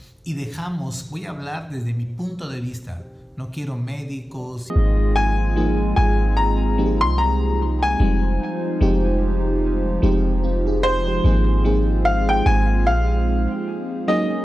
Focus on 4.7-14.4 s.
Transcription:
Already playing: F3 G#3 A#3 C4 D#4 F4 G#4 D#5
4.76 G#1
5.16 G#5
5.56 F3 A#3 C4 D#4 G#4
5.96 G#1 G#5
6.37 A#5
6.78 F3 A#3 C4 D#4 G4
6.86 G#4
7.01 C2 C6
7.18 A#5
7.83 G#5
7.99 F1 F3 G3 G#3 C4 D#4 F4 C5
8.81 F1 F3 G#3 C4 D#4 G4
10.02 F1 F3 G#3 C4 D#4 G4
10.44 C4 F4
10.67 D#4 G#4
10.83 C5
11.07 G4 C5
11.24 G#1 F3 G#3 A#3 C4 D#4 F4 G#4
11.64 F3 A#3 C4 D#4 G#4
12.05 F5
12.29 G5
12.46 G#1 G#5
12.87 A#1 F5
14.08 F#3 A#3 C#4 D#4 G#4 A#4 D#5

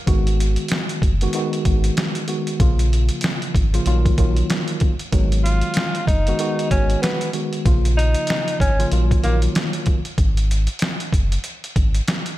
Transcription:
0.07 G#1 D#3 G#3 B3 F#4, kick, closed hi-hat
0.27 closed hi-hat
0.40 closed hi-hat
0.56 closed hi-hat
0.68 snare, closed hi-hat
0.89 closed hi-hat
1.02 F#1, kick, closed hi-hat
1.21 D#3 G#3 B3 F#4, closed hi-hat
1.33 D#3 G#3 B3 F#4, closed hi-hat
1.53 closed hi-hat
1.65 G#1, kick, closed hi-hat
1.84 closed hi-hat
1.97 snare, closed hi-hat
2.15 closed hi-hat
2.28 D#3 G#3 B3 F#4, closed hi-hat
2.47 closed hi-hat
2.60 A#1 C#3 F3 A#3 F4, kick, closed hi-hat
2.79 closed hi-hat
2.93 closed hi-hat
3.09 closed hi-hat
3.21 snare, closed hi-hat
3.42 closed hi-hat
3.55 G#1, kick, closed hi-hat
3.73 C#3 F3 A#3 F4, closed hi-hat
3.86 A#1 D#3 F#3 A#3 F4, closed hi-hat
4.06 kick, closed hi-hat
4.18 A#1 D#3 F#3 A#3 F4, kick, closed hi-hat
4.37 closed hi-hat
4.50 snare, closed hi-hat
4.68 closed hi-hat
4.80 kick, closed hi-hat
4.99 closed hi-hat
5.12 G#1 D#3 F#3 G#3 B3, kick, closed hi-hat
5.32 closed hi-hat
5.44 F4, closed hi-hat
5.61 closed hi-hat
5.74 snare, closed hi-hat
5.95 closed hi-hat
6.07 F#1 D#4, kick, closed hi-hat
6.27 D#3 G#3 B3 F#4, closed hi-hat
6.39 D#3 G#3 B3 F#4, closed hi-hat
6.59 closed hi-hat
6.71 G#1 C#4, kick, closed hi-hat
6.90 closed hi-hat
7.02 B3, snare, closed hi-hat
7.21 closed hi-hat
7.33 D#3 G#3 B3 F#4, closed hi-hat
7.53 closed hi-hat
7.65 A#1 C#3 F3 A#3 F4, kick, closed hi-hat
7.85 closed hi-hat
7.97 D#4, closed hi-hat
8.14 closed hi-hat
8.27 snare, closed hi-hat
8.48 closed hi-hat
8.60 G#1 C#4, kick, closed hi-hat
8.79 C#3 F3 A#3 F4, closed hi-hat
8.91 A#1 D#3 F#3 A#3 F4, closed hi-hat
9.11 kick, closed hi-hat
9.23 A#1 D#3 F#3 A#3 F4, closed hi-hat
9.42 closed hi-hat
9.55 snare, closed hi-hat
9.73 closed hi-hat
9.86 kick, closed hi-hat
10.05 closed hi-hat
10.18 G#1, kick, closed hi-hat
10.37 closed hi-hat
10.51 closed hi-hat
10.67 closed hi-hat
10.79 snare, closed hi-hat
11.00 closed hi-hat
11.13 F#1, kick, closed hi-hat
11.32 closed hi-hat
11.44 closed hi-hat
11.64 closed hi-hat
11.76 G#1, kick, closed hi-hat
11.95 closed hi-hat
12.08 snare, closed hi-hat
12.26 closed hi-hat

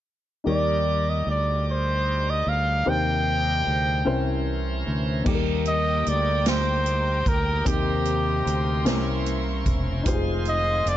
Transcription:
0.44 D#2 G3 D#4 G4 A#4 D5
0.48 D5
1.10 D#5
1.27 D2 D5
1.71 C5
2.30 D#5
2.47 D2 F5
2.85 D#2 C3 D#4 G4 A#4 C5 G5
3.67 D2
4.05 C2 C3 E3 C#4 E4 A#4 C5
4.87 D2
5.24 D#2 G3 A#3 D#4 G4 G5 A#5 D6, kick, crash
5.28 D#4 G4 A4
5.34 A#4
5.65 D#5, closed hi-hat
6.06 D2 D5, closed hi-hat
6.46 C5, snare, closed hi-hat
6.86 closed hi-hat
7.26 D2 A#4, kick, closed hi-hat
7.65 D#2 C3 C4 D#4 G4 A#4 C5 C6, kick, closed hi-hat
8.05 closed hi-hat
8.46 D2, closed hi-hat
8.85 C2 C3 C#4 E4 A#4 C5 E5 C#6, snare, closed hi-hat
9.26 closed hi-hat
9.66 E1, kick, closed hi-hat
10.03 F1 D#3 G#3 D#4 F4 G4 F5 G#5 C6, kick, closed hi-hat
10.08 C5
10.13 G#4
10.45 D#5, closed hi-hat
10.86 F1 D5, closed hi-hat

